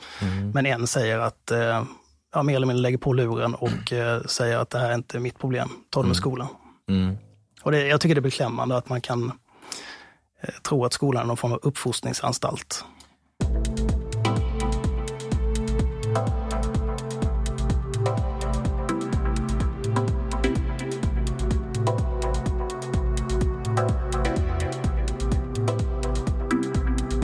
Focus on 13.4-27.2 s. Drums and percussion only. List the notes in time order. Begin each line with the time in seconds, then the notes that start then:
13.41 kick, closed hi-hat
13.65 closed hi-hat
13.77 closed hi-hat
13.89 kick, closed hi-hat
14.12 closed hi-hat
14.25 closed hi-hat
14.36 kick, closed hi-hat
14.60 closed hi-hat
14.72 closed hi-hat
14.84 kick, closed hi-hat
15.08 closed hi-hat
15.20 closed hi-hat
15.32 kick, closed hi-hat
15.55 closed hi-hat
15.68 closed hi-hat
15.79 kick, closed hi-hat
16.03 closed hi-hat
16.15 closed hi-hat
16.27 kick, closed hi-hat
16.51 closed hi-hat
16.63 closed hi-hat
16.74 kick, closed hi-hat
16.98 closed hi-hat
17.11 closed hi-hat
17.22 kick, closed hi-hat
17.46 closed hi-hat
17.58 closed hi-hat
17.70 kick, closed hi-hat
17.94 closed hi-hat
18.06 closed hi-hat
18.17 kick, closed hi-hat
18.41 closed hi-hat
18.53 closed hi-hat
18.65 kick, closed hi-hat
18.89 closed hi-hat
19.01 closed hi-hat
19.13 kick, closed hi-hat
19.36 closed hi-hat
19.49 closed hi-hat
19.60 kick, closed hi-hat
19.84 closed hi-hat
19.96 closed hi-hat
20.08 kick, closed hi-hat
20.31 closed hi-hat
20.44 closed hi-hat
20.55 kick, closed hi-hat
20.79 closed hi-hat
20.91 closed hi-hat
21.03 kick, closed hi-hat
21.27 closed hi-hat
21.39 closed hi-hat
21.51 kick, closed hi-hat
21.75 closed hi-hat
21.87 closed hi-hat
21.98 kick, closed hi-hat
22.22 closed hi-hat
22.34 closed hi-hat
22.46 kick, closed hi-hat
22.70 closed hi-hat
22.82 closed hi-hat
22.94 kick, closed hi-hat
23.17 closed hi-hat
23.29 closed hi-hat
23.41 kick, closed hi-hat
23.65 closed hi-hat
23.77 closed hi-hat
23.89 kick, closed hi-hat
24.12 closed hi-hat
24.25 closed hi-hat
24.36 kick, closed hi-hat
24.60 closed hi-hat
24.72 closed hi-hat
24.84 kick, closed hi-hat
25.08 closed hi-hat
25.20 closed hi-hat
25.32 kick, closed hi-hat
25.55 closed hi-hat
25.68 closed hi-hat
25.79 kick, closed hi-hat
26.03 closed hi-hat
26.15 closed hi-hat
26.27 kick, closed hi-hat
26.51 closed hi-hat
26.63 closed hi-hat
26.74 kick, closed hi-hat
26.98 closed hi-hat
27.11 closed hi-hat